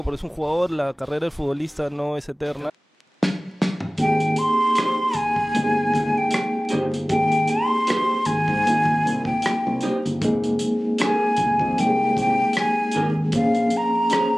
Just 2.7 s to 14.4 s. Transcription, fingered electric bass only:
3.99 G#1
5.56 G1
5.95 G1
6.73 G1
7.11 G#1
8.27 G#1
8.49 G#2
8.67 G#1
9.06 C2
9.46 muted fingered electric bass stroke
9.67 C2
10.05 G1
10.23 F1
11.39 F1
11.61 F2
11.79 C2
12.18 C2
12.96 G#1
13.34 A#1

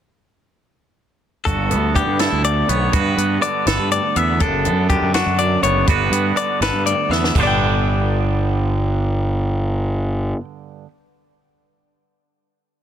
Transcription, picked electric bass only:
1.47 G1
1.71 D2
2.07 G2
2.32 D2
2.69 B1
2.93 G2
3.17 G2
3.66 G1
3.79 G2
4.16 E2
4.40 F#1
4.66 F#2
5.02 F#2
5.26 F#2
5.63 F#1
5.88 G1
6.11 G2
6.61 G1
6.73 G2
7.09 E2
7.35 G1

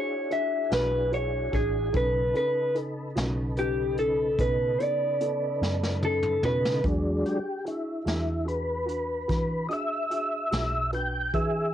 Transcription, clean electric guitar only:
Already playing: C#5
0.32 E5
0.74 B4
1.14 C#5
1.55 G#4
1.97 B4
2.37 B4
3.59 G4
3.99 A4
4.40 B4
4.82 D5
6.05 A4
6.45 B4

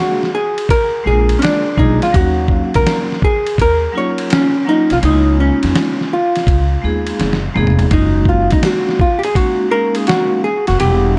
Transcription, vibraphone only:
Already playing: G#3 A#3 D4 G#4 F5
1.04 G#3 A#3 D4 F4 A#4
1.76 G#3 A#3 D4 F4 G#4
2.12 F#3 A#3 C#4 D#4 F5
3.92 F#3 A#3 C#4 D#4 F4
4.65 F#3 A#3 C#4 D#4 F4
5.01 G#3 A#3 B3 D#4 E4
5.11 F4
6.82 G#3 A#3 B3 D#4 G#4
7.54 G#3 A#3 B3 D#4 G#4
7.90 G#3 A#3 C#4 D#4 F4
8.00 F#4
9.34 G#3 A#3 C#4 D#4 F#4
9.71 G#3 A#3 C#4 D#4 F5
10.79 G3 B3 D4 E4 F#5

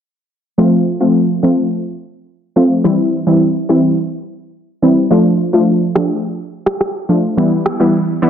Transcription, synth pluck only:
0.58 F3 A3 C4 F4
1.00 F3 A3 C4 F4
1.43 F3 A3 C4 F4
2.56 F3 A3 C4 F4
2.84 E3 G3 C4 E4
3.27 E3 G3 C4 E4
3.69 E3 G3 C4 E4
4.82 E3 G3 C4 E4
5.11 F3 A3 D4 F4
5.53 F3 A3 D4 F4
5.96 F3 A3 D4 F4
7.09 F3 A3 D4 F4
7.37 E3 G3 B3 E4
7.80 E3 G3 B3 E4
8.22 E3 G3 B3 E4

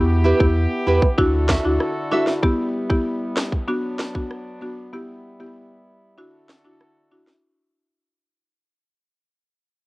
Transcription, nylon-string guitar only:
0.24 E4 G4 B4
0.87 E4 G4 B4
1.02 muted nylon-string guitar stroke
1.49 F#4 A4 E5
2.11 F#4 A4 E5
2.27 muted nylon-string guitar stroke

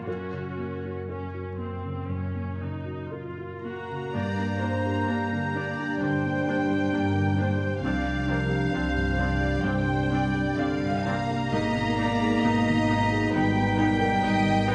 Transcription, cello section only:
0.07 F#2
3.64 A#3
6.01 G3
7.83 F3
9.64 G3
10.58 D3
11.05 A#3
13.34 G3

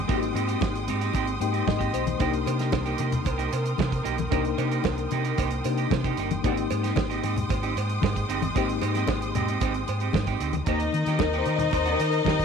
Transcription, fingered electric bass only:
0.09 G#1
0.34 G#2
0.62 G#1
0.88 G#2
1.14 G#1
1.40 G#2
1.68 G#2
1.94 B1
2.20 C2
2.46 C3
2.73 C2
2.99 C3
3.26 C2
3.53 C3
3.79 C3
4.06 B1
4.32 C2
4.58 C3
4.85 C2
5.12 C3
5.38 C2
5.65 C3
5.92 C3
6.18 G1
6.44 G#1
6.71 G#2
6.97 G#1
7.23 G#2
7.51 G#1
7.77 G#2
8.03 G#2
8.29 G1
8.56 G#1
8.82 G#2
9.08 G#1
9.35 G#2
9.61 G#1
9.88 G#2
10.14 G#2
10.40 D2
10.67 D#2
10.94 D#3
11.07 D#3
11.20 D#2
11.47 D#3
11.73 D#2
12.00 D#3
12.26 D#3

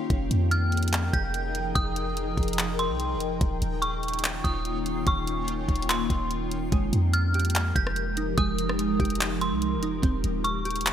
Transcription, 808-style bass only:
0.10 F1
0.31 F2
1.13 F1
1.76 F1
2.37 F1
2.89 C2
3.15 F1
3.41 D#1
3.62 D#1
4.44 D#1
5.07 D#1
5.69 D#1
6.10 D#1
6.72 F1
6.93 F2
7.76 F1
8.38 F1
9.00 F1
9.52 C2
9.77 F1
10.03 D#1
10.24 D#1

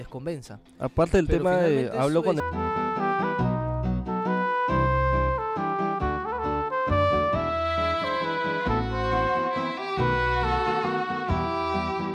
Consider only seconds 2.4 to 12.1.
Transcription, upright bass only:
Already playing: E2
3.39 B1
4.70 C2
6.01 D2
6.89 F#2
7.13 E2
7.33 E2
8.67 A1
9.97 B1
11.29 E2

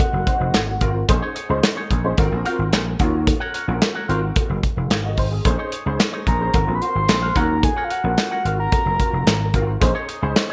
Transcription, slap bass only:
0.13 F#1
0.40 F1
0.54 G#1
0.81 G#1
1.09 A#1
1.50 C#2
1.91 A#1
2.18 G#1
2.32 A#1
2.59 G#1
2.72 A#1
3.00 D#2
3.68 A#1
4.09 G#1
4.50 F#1
4.77 F1
4.91 G#1
5.18 G#1
5.45 A#1
5.86 C#2
6.27 A#1
6.54 G#1
6.68 A#1
6.95 G#1
7.09 A#1
7.36 D#2
8.04 A#1
8.45 G#1
8.86 F#1
9.13 F1
9.27 G#1
9.54 G#1
9.82 A#1
10.22 C#2

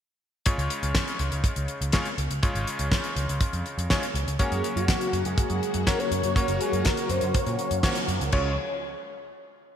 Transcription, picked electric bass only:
0.58 C#2
0.83 C#2
1.20 C#2
1.32 C#2
1.57 C#2
1.81 C#2
2.18 C#2
2.30 C#2
2.55 G#1
2.79 C#2
3.16 C#2
3.29 C#2
3.53 F2
3.78 F2
4.15 C#2
4.27 C#2
4.52 F#2
4.76 F#2
5.13 F#2
5.26 F#2
5.50 F#2
5.75 F#2
6.11 F#2
6.24 F#2
6.48 F#1
6.73 F#2
7.10 F#2
7.22 F#2
7.47 A#2
7.71 F#2
8.08 F#2
8.20 C#2
8.33 C#2

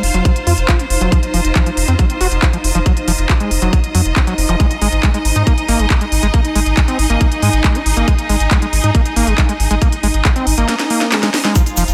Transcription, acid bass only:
0.14 F#3
0.25 F#3
0.47 F4
0.69 F4
0.79 C4
1.01 F#3
1.12 F3
1.34 F3
1.55 F3
1.66 F3
1.88 C4
1.99 F#3
2.21 F#4
2.42 F4
2.53 F3
2.75 F3
2.86 F#3
3.08 F3
3.29 F4
3.40 G#3
3.62 F#3
3.73 F#3
3.95 F#3
4.16 C4
4.27 F#3
4.49 F3
4.60 G#3
4.82 G#3
5.03 G#3
5.14 G#3
5.36 D#4
5.47 A#3
5.69 A#3
5.79 G#3
5.90 G#3
6.01 G#3
6.23 G#3
6.34 A#3
6.56 G#3
6.77 G#3
6.88 C4
7.10 A#3
7.21 A#3
7.42 G#3
7.64 G#3
7.75 D#4
7.97 A#3
8.08 G#3
8.29 G#3
8.51 G#3
8.62 G#3
8.84 D#4
8.95 A#3
9.16 A#3
9.27 G#3
9.38 G#3
9.49 G#3
9.71 G#3
9.82 A#3
10.03 G#3
10.25 G#3
10.36 C4
10.58 A#3
10.69 A#3
10.90 A#3
11.12 G#3
11.23 G#3
11.45 G#3
11.56 F3
11.77 F3

